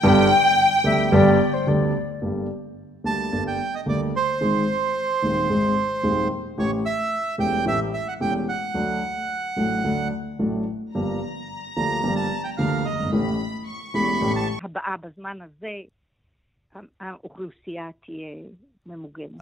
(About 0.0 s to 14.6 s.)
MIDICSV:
0, 0, Header, 1, 5, 480
1, 0, Start_track
1, 0, Tempo, 544959
1, 37, Time_signature, 4, 2, 24, 8
1, 12854, End_track
2, 0, Start_track
2, 0, Title_t, "Violin section"
2, 0, Program_c, 0, 48
2, 0, Note_on_c, 0, 79, 122
2, 1472, Note_off_c, 0, 79, 0
2, 9633, Note_on_c, 0, 82, 64
2, 11524, Note_off_c, 0, 82, 0
2, 11553, Note_on_c, 0, 83, 63
2, 12002, Note_off_c, 0, 83, 0
2, 12033, Note_on_c, 0, 85, 68
2, 12854, Note_off_c, 0, 85, 0
2, 12854, End_track
3, 0, Start_track
3, 0, Title_t, "Bandoneon"
3, 0, Program_c, 1, 23
3, 2695, Note_on_c, 1, 81, 63
3, 3027, Note_off_c, 1, 81, 0
3, 3061, Note_on_c, 1, 79, 56
3, 3302, Note_off_c, 1, 79, 0
3, 3303, Note_on_c, 1, 75, 47
3, 3354, Note_off_c, 1, 75, 0
3, 3424, Note_on_c, 1, 74, 49
3, 3529, Note_off_c, 1, 74, 0
3, 3664, Note_on_c, 1, 72, 52
3, 5531, Note_off_c, 1, 72, 0
3, 5805, Note_on_c, 1, 73, 63
3, 5911, Note_off_c, 1, 73, 0
3, 6038, Note_on_c, 1, 76, 69
3, 6480, Note_off_c, 1, 76, 0
3, 6519, Note_on_c, 1, 79, 66
3, 6737, Note_off_c, 1, 79, 0
3, 6763, Note_on_c, 1, 76, 80
3, 6868, Note_off_c, 1, 76, 0
3, 6992, Note_on_c, 1, 76, 61
3, 7113, Note_off_c, 1, 76, 0
3, 7116, Note_on_c, 1, 78, 51
3, 7168, Note_off_c, 1, 78, 0
3, 7236, Note_on_c, 1, 79, 67
3, 7342, Note_off_c, 1, 79, 0
3, 7476, Note_on_c, 1, 78, 61
3, 8880, Note_off_c, 1, 78, 0
3, 10364, Note_on_c, 1, 82, 70
3, 10697, Note_off_c, 1, 82, 0
3, 10713, Note_on_c, 1, 81, 59
3, 10940, Note_off_c, 1, 81, 0
3, 10956, Note_on_c, 1, 79, 45
3, 11011, Note_off_c, 1, 79, 0
3, 11076, Note_on_c, 1, 77, 59
3, 11319, Note_on_c, 1, 75, 49
3, 11327, Note_off_c, 1, 77, 0
3, 11544, Note_off_c, 1, 75, 0
3, 12285, Note_on_c, 1, 83, 75
3, 12615, Note_off_c, 1, 83, 0
3, 12649, Note_on_c, 1, 81, 63
3, 12753, Note_off_c, 1, 81, 0
3, 12854, End_track
4, 0, Start_track
4, 0, Title_t, "Flute"
4, 0, Program_c, 2, 73
4, 277, Note_on_c, 2, 79, 127
4, 718, Note_off_c, 2, 79, 0
4, 753, Note_on_c, 2, 76, 106
4, 975, Note_off_c, 2, 76, 0
4, 993, Note_on_c, 2, 74, 108
4, 1353, Note_on_c, 2, 72, 86
4, 1366, Note_off_c, 2, 74, 0
4, 1483, Note_on_c, 2, 74, 85
4, 1496, Note_off_c, 2, 72, 0
4, 1964, Note_off_c, 2, 74, 0
4, 12854, End_track
5, 0, Start_track
5, 0, Title_t, "Grand piano"
5, 0, Program_c, 3, 0
5, 28, Note_on_c, 3, 50, 78
5, 29, Note_on_c, 3, 55, 78
5, 30, Note_on_c, 3, 43, 107
5, 31, Note_on_c, 3, 67, 95
5, 32, Note_on_c, 3, 59, 84
5, 33, Note_on_c, 3, 31, 102
5, 232, Note_off_c, 3, 50, 0
5, 232, Note_off_c, 3, 55, 0
5, 233, Note_off_c, 3, 43, 0
5, 233, Note_off_c, 3, 59, 0
5, 233, Note_off_c, 3, 67, 0
5, 234, Note_off_c, 3, 31, 0
5, 739, Note_on_c, 3, 50, 63
5, 740, Note_on_c, 3, 55, 50
5, 741, Note_on_c, 3, 38, 62
5, 741, Note_on_c, 3, 59, 47
5, 743, Note_on_c, 3, 67, 63
5, 946, Note_off_c, 3, 50, 0
5, 946, Note_off_c, 3, 55, 0
5, 947, Note_off_c, 3, 38, 0
5, 947, Note_off_c, 3, 59, 0
5, 948, Note_off_c, 3, 67, 0
5, 986, Note_on_c, 3, 43, 99
5, 986, Note_on_c, 3, 50, 86
5, 988, Note_on_c, 3, 55, 78
5, 989, Note_on_c, 3, 59, 74
5, 990, Note_on_c, 3, 67, 97
5, 991, Note_on_c, 3, 31, 95
5, 1191, Note_off_c, 3, 43, 0
5, 1191, Note_off_c, 3, 50, 0
5, 1192, Note_off_c, 3, 55, 0
5, 1192, Note_off_c, 3, 59, 0
5, 1193, Note_off_c, 3, 31, 0
5, 1193, Note_off_c, 3, 67, 0
5, 1471, Note_on_c, 3, 50, 69
5, 1473, Note_on_c, 3, 38, 63
5, 1474, Note_on_c, 3, 55, 47
5, 1475, Note_on_c, 3, 67, 62
5, 1477, Note_on_c, 3, 59, 48
5, 1678, Note_off_c, 3, 38, 0
5, 1678, Note_off_c, 3, 50, 0
5, 1678, Note_off_c, 3, 55, 0
5, 1679, Note_off_c, 3, 67, 0
5, 1680, Note_off_c, 3, 59, 0
5, 1952, Note_on_c, 3, 50, 45
5, 1953, Note_on_c, 3, 43, 51
5, 1955, Note_on_c, 3, 55, 40
5, 1956, Note_on_c, 3, 31, 54
5, 1956, Note_on_c, 3, 58, 41
5, 1958, Note_on_c, 3, 67, 45
5, 2160, Note_off_c, 3, 43, 0
5, 2160, Note_off_c, 3, 50, 0
5, 2161, Note_off_c, 3, 31, 0
5, 2161, Note_off_c, 3, 55, 0
5, 2162, Note_off_c, 3, 58, 0
5, 2162, Note_off_c, 3, 67, 0
5, 2679, Note_on_c, 3, 38, 50
5, 2679, Note_on_c, 3, 50, 52
5, 2679, Note_on_c, 3, 55, 43
5, 2680, Note_on_c, 3, 58, 40
5, 2685, Note_on_c, 3, 67, 49
5, 2886, Note_off_c, 3, 38, 0
5, 2886, Note_off_c, 3, 50, 0
5, 2886, Note_off_c, 3, 55, 0
5, 2886, Note_off_c, 3, 58, 0
5, 2888, Note_off_c, 3, 67, 0
5, 2925, Note_on_c, 3, 43, 57
5, 2925, Note_on_c, 3, 50, 49
5, 2926, Note_on_c, 3, 55, 43
5, 2926, Note_on_c, 3, 58, 42
5, 2928, Note_on_c, 3, 31, 58
5, 2931, Note_on_c, 3, 67, 54
5, 3129, Note_off_c, 3, 43, 0
5, 3129, Note_off_c, 3, 50, 0
5, 3129, Note_off_c, 3, 55, 0
5, 3130, Note_off_c, 3, 31, 0
5, 3130, Note_off_c, 3, 58, 0
5, 3132, Note_off_c, 3, 67, 0
5, 3399, Note_on_c, 3, 50, 51
5, 3401, Note_on_c, 3, 55, 41
5, 3402, Note_on_c, 3, 58, 46
5, 3403, Note_on_c, 3, 38, 60
5, 3405, Note_on_c, 3, 67, 52
5, 3606, Note_off_c, 3, 50, 0
5, 3607, Note_off_c, 3, 55, 0
5, 3607, Note_off_c, 3, 58, 0
5, 3608, Note_off_c, 3, 38, 0
5, 3608, Note_off_c, 3, 67, 0
5, 3883, Note_on_c, 3, 51, 48
5, 3883, Note_on_c, 3, 56, 44
5, 3884, Note_on_c, 3, 32, 51
5, 3884, Note_on_c, 3, 44, 54
5, 3887, Note_on_c, 3, 60, 44
5, 3887, Note_on_c, 3, 68, 56
5, 4088, Note_off_c, 3, 32, 0
5, 4088, Note_off_c, 3, 44, 0
5, 4088, Note_off_c, 3, 51, 0
5, 4088, Note_off_c, 3, 56, 0
5, 4090, Note_off_c, 3, 60, 0
5, 4090, Note_off_c, 3, 68, 0
5, 4601, Note_on_c, 3, 51, 45
5, 4605, Note_on_c, 3, 56, 43
5, 4606, Note_on_c, 3, 27, 58
5, 4606, Note_on_c, 3, 60, 37
5, 4607, Note_on_c, 3, 39, 49
5, 4608, Note_on_c, 3, 68, 51
5, 4804, Note_off_c, 3, 51, 0
5, 4806, Note_off_c, 3, 56, 0
5, 4807, Note_off_c, 3, 27, 0
5, 4807, Note_off_c, 3, 39, 0
5, 4807, Note_off_c, 3, 60, 0
5, 4807, Note_off_c, 3, 68, 0
5, 4843, Note_on_c, 3, 44, 54
5, 4843, Note_on_c, 3, 51, 51
5, 4845, Note_on_c, 3, 56, 46
5, 4846, Note_on_c, 3, 68, 55
5, 4847, Note_on_c, 3, 60, 49
5, 4848, Note_on_c, 3, 32, 59
5, 5045, Note_off_c, 3, 44, 0
5, 5045, Note_off_c, 3, 51, 0
5, 5045, Note_off_c, 3, 56, 0
5, 5046, Note_off_c, 3, 60, 0
5, 5046, Note_off_c, 3, 68, 0
5, 5047, Note_off_c, 3, 32, 0
5, 5314, Note_on_c, 3, 51, 52
5, 5317, Note_on_c, 3, 27, 59
5, 5317, Note_on_c, 3, 56, 46
5, 5319, Note_on_c, 3, 60, 46
5, 5319, Note_on_c, 3, 68, 54
5, 5320, Note_on_c, 3, 39, 62
5, 5517, Note_off_c, 3, 51, 0
5, 5518, Note_off_c, 3, 27, 0
5, 5519, Note_off_c, 3, 56, 0
5, 5520, Note_off_c, 3, 39, 0
5, 5520, Note_off_c, 3, 60, 0
5, 5520, Note_off_c, 3, 68, 0
5, 5792, Note_on_c, 3, 57, 46
5, 5792, Note_on_c, 3, 61, 48
5, 5793, Note_on_c, 3, 52, 48
5, 5794, Note_on_c, 3, 45, 59
5, 5795, Note_on_c, 3, 33, 63
5, 5796, Note_on_c, 3, 67, 58
5, 5995, Note_off_c, 3, 52, 0
5, 5995, Note_off_c, 3, 57, 0
5, 5995, Note_off_c, 3, 61, 0
5, 5996, Note_off_c, 3, 33, 0
5, 5996, Note_off_c, 3, 45, 0
5, 5997, Note_off_c, 3, 67, 0
5, 6500, Note_on_c, 3, 52, 47
5, 6503, Note_on_c, 3, 57, 48
5, 6503, Note_on_c, 3, 61, 45
5, 6504, Note_on_c, 3, 40, 59
5, 6504, Note_on_c, 3, 67, 57
5, 6506, Note_on_c, 3, 28, 56
5, 6706, Note_off_c, 3, 52, 0
5, 6707, Note_off_c, 3, 57, 0
5, 6707, Note_off_c, 3, 61, 0
5, 6708, Note_off_c, 3, 40, 0
5, 6708, Note_off_c, 3, 67, 0
5, 6709, Note_off_c, 3, 28, 0
5, 6740, Note_on_c, 3, 52, 49
5, 6744, Note_on_c, 3, 45, 64
5, 6746, Note_on_c, 3, 33, 64
5, 6746, Note_on_c, 3, 57, 50
5, 6746, Note_on_c, 3, 61, 50
5, 6749, Note_on_c, 3, 67, 62
5, 6945, Note_off_c, 3, 52, 0
5, 6947, Note_off_c, 3, 45, 0
5, 6948, Note_off_c, 3, 33, 0
5, 6948, Note_off_c, 3, 57, 0
5, 6948, Note_off_c, 3, 61, 0
5, 6950, Note_off_c, 3, 67, 0
5, 7224, Note_on_c, 3, 52, 52
5, 7226, Note_on_c, 3, 61, 49
5, 7227, Note_on_c, 3, 28, 64
5, 7228, Note_on_c, 3, 57, 46
5, 7229, Note_on_c, 3, 40, 59
5, 7229, Note_on_c, 3, 67, 56
5, 7427, Note_off_c, 3, 52, 0
5, 7428, Note_off_c, 3, 28, 0
5, 7428, Note_off_c, 3, 61, 0
5, 7429, Note_off_c, 3, 40, 0
5, 7429, Note_off_c, 3, 57, 0
5, 7429, Note_off_c, 3, 67, 0
5, 7700, Note_on_c, 3, 54, 53
5, 7702, Note_on_c, 3, 57, 49
5, 7703, Note_on_c, 3, 38, 60
5, 7704, Note_on_c, 3, 50, 58
5, 7706, Note_on_c, 3, 62, 46
5, 7707, Note_on_c, 3, 69, 53
5, 7904, Note_off_c, 3, 54, 0
5, 7906, Note_off_c, 3, 38, 0
5, 7906, Note_off_c, 3, 50, 0
5, 7906, Note_off_c, 3, 57, 0
5, 7908, Note_off_c, 3, 62, 0
5, 7908, Note_off_c, 3, 69, 0
5, 8424, Note_on_c, 3, 54, 46
5, 8427, Note_on_c, 3, 57, 41
5, 8429, Note_on_c, 3, 33, 50
5, 8429, Note_on_c, 3, 45, 54
5, 8429, Note_on_c, 3, 69, 54
5, 8432, Note_on_c, 3, 62, 39
5, 8628, Note_off_c, 3, 54, 0
5, 8630, Note_off_c, 3, 57, 0
5, 8631, Note_off_c, 3, 33, 0
5, 8631, Note_off_c, 3, 45, 0
5, 8631, Note_off_c, 3, 69, 0
5, 8632, Note_off_c, 3, 62, 0
5, 8669, Note_on_c, 3, 54, 46
5, 8669, Note_on_c, 3, 62, 44
5, 8671, Note_on_c, 3, 38, 61
5, 8671, Note_on_c, 3, 57, 46
5, 8672, Note_on_c, 3, 50, 59
5, 8675, Note_on_c, 3, 69, 56
5, 8872, Note_off_c, 3, 54, 0
5, 8872, Note_off_c, 3, 62, 0
5, 8873, Note_off_c, 3, 38, 0
5, 8873, Note_off_c, 3, 57, 0
5, 8874, Note_off_c, 3, 50, 0
5, 8875, Note_off_c, 3, 69, 0
5, 9153, Note_on_c, 3, 54, 48
5, 9154, Note_on_c, 3, 57, 48
5, 9155, Note_on_c, 3, 62, 43
5, 9156, Note_on_c, 3, 45, 53
5, 9156, Note_on_c, 3, 69, 49
5, 9157, Note_on_c, 3, 33, 53
5, 9357, Note_off_c, 3, 54, 0
5, 9358, Note_off_c, 3, 57, 0
5, 9358, Note_off_c, 3, 62, 0
5, 9359, Note_off_c, 3, 33, 0
5, 9359, Note_off_c, 3, 45, 0
5, 9359, Note_off_c, 3, 69, 0
5, 9642, Note_on_c, 3, 43, 55
5, 9643, Note_on_c, 3, 53, 46
5, 9643, Note_on_c, 3, 58, 46
5, 9643, Note_on_c, 3, 62, 43
5, 9645, Note_on_c, 3, 31, 56
5, 9645, Note_on_c, 3, 67, 55
5, 9844, Note_off_c, 3, 43, 0
5, 9844, Note_off_c, 3, 53, 0
5, 9844, Note_off_c, 3, 58, 0
5, 9844, Note_off_c, 3, 62, 0
5, 9845, Note_off_c, 3, 31, 0
5, 9845, Note_off_c, 3, 67, 0
5, 10361, Note_on_c, 3, 58, 41
5, 10362, Note_on_c, 3, 53, 51
5, 10363, Note_on_c, 3, 38, 51
5, 10363, Note_on_c, 3, 50, 56
5, 10363, Note_on_c, 3, 62, 48
5, 10367, Note_on_c, 3, 67, 51
5, 10562, Note_off_c, 3, 58, 0
5, 10563, Note_off_c, 3, 38, 0
5, 10563, Note_off_c, 3, 53, 0
5, 10563, Note_off_c, 3, 62, 0
5, 10564, Note_off_c, 3, 50, 0
5, 10565, Note_off_c, 3, 67, 0
5, 10600, Note_on_c, 3, 53, 53
5, 10600, Note_on_c, 3, 58, 48
5, 10602, Note_on_c, 3, 31, 60
5, 10602, Note_on_c, 3, 43, 65
5, 10602, Note_on_c, 3, 62, 46
5, 10603, Note_on_c, 3, 67, 58
5, 10802, Note_off_c, 3, 53, 0
5, 10802, Note_off_c, 3, 58, 0
5, 10803, Note_off_c, 3, 31, 0
5, 10803, Note_off_c, 3, 43, 0
5, 10803, Note_off_c, 3, 62, 0
5, 10804, Note_off_c, 3, 67, 0
5, 11082, Note_on_c, 3, 53, 52
5, 11083, Note_on_c, 3, 58, 47
5, 11085, Note_on_c, 3, 50, 67
5, 11085, Note_on_c, 3, 62, 48
5, 11086, Note_on_c, 3, 67, 54
5, 11087, Note_on_c, 3, 38, 59
5, 11284, Note_off_c, 3, 53, 0
5, 11284, Note_off_c, 3, 58, 0
5, 11285, Note_off_c, 3, 50, 0
5, 11285, Note_off_c, 3, 62, 0
5, 11286, Note_off_c, 3, 38, 0
5, 11286, Note_off_c, 3, 67, 0
5, 11386, Note_on_c, 3, 30, 35
5, 11444, Note_off_c, 3, 30, 0
5, 11448, Note_on_c, 3, 31, 45
5, 11496, Note_on_c, 3, 32, 48
5, 11505, Note_off_c, 3, 31, 0
5, 11558, Note_on_c, 3, 57, 49
5, 11559, Note_off_c, 3, 32, 0
5, 11559, Note_on_c, 3, 52, 50
5, 11560, Note_on_c, 3, 33, 67
5, 11560, Note_on_c, 3, 45, 58
5, 11562, Note_on_c, 3, 61, 46
5, 11564, Note_on_c, 3, 67, 57
5, 11761, Note_off_c, 3, 57, 0
5, 11762, Note_off_c, 3, 33, 0
5, 11762, Note_off_c, 3, 45, 0
5, 11762, Note_off_c, 3, 52, 0
5, 11763, Note_off_c, 3, 61, 0
5, 11764, Note_off_c, 3, 67, 0
5, 12277, Note_on_c, 3, 52, 53
5, 12280, Note_on_c, 3, 57, 48
5, 12283, Note_on_c, 3, 28, 52
5, 12283, Note_on_c, 3, 40, 60
5, 12283, Note_on_c, 3, 61, 42
5, 12284, Note_on_c, 3, 67, 58
5, 12479, Note_off_c, 3, 52, 0
5, 12480, Note_off_c, 3, 57, 0
5, 12481, Note_off_c, 3, 28, 0
5, 12482, Note_off_c, 3, 40, 0
5, 12482, Note_off_c, 3, 61, 0
5, 12482, Note_off_c, 3, 67, 0
5, 12516, Note_on_c, 3, 52, 57
5, 12519, Note_on_c, 3, 45, 69
5, 12519, Note_on_c, 3, 57, 51
5, 12522, Note_on_c, 3, 33, 69
5, 12522, Note_on_c, 3, 61, 52
5, 12522, Note_on_c, 3, 67, 61
5, 12717, Note_off_c, 3, 52, 0
5, 12719, Note_off_c, 3, 45, 0
5, 12719, Note_off_c, 3, 57, 0
5, 12720, Note_off_c, 3, 33, 0
5, 12720, Note_off_c, 3, 61, 0
5, 12720, Note_off_c, 3, 67, 0
5, 12854, End_track
0, 0, End_of_file